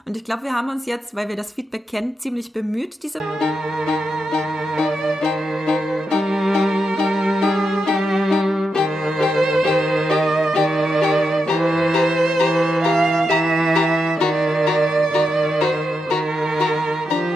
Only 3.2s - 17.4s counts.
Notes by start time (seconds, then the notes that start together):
Already playing: G#4
3.40 D#3 D#4 A#4 G5
3.87 D#4 G5
4.31 D#3 D#4 G5
4.77 D#4 D5 G5
5.21 D#3 D#4 C5 G5
5.67 D#4 G5
6.10 G3 D#4 A#4 G5
6.53 D#4 G5
6.97 G3 D#4 G5
7.42 D#4 G#4 G5
7.86 G3 D#4 G4 G5
8.30 D#4 G5
8.75 D#3 G4 C5 G5
9.20 G4 G5
9.64 D#3 G4 G5
10.09 G4 D#5 G5
10.55 D#3 G4 D5 G5
11.01 G4 G5
11.48 E3 G4 C5 A#5
11.94 G4 A#5
12.39 E3 G4 A#5
12.84 G4 F5 A#5
13.29 E3 G4 E5 A#5
13.75 G4 A#5
14.20 D#3 F#4 D5 A#5
14.67 F#4 A#5
15.13 D#3 F#4 A#5
15.61 F#4 C5 A#5
16.10 D#3 F#4 A#4 A#5
16.60 F#4 A#5
17.10 F3 D4 G4 A#5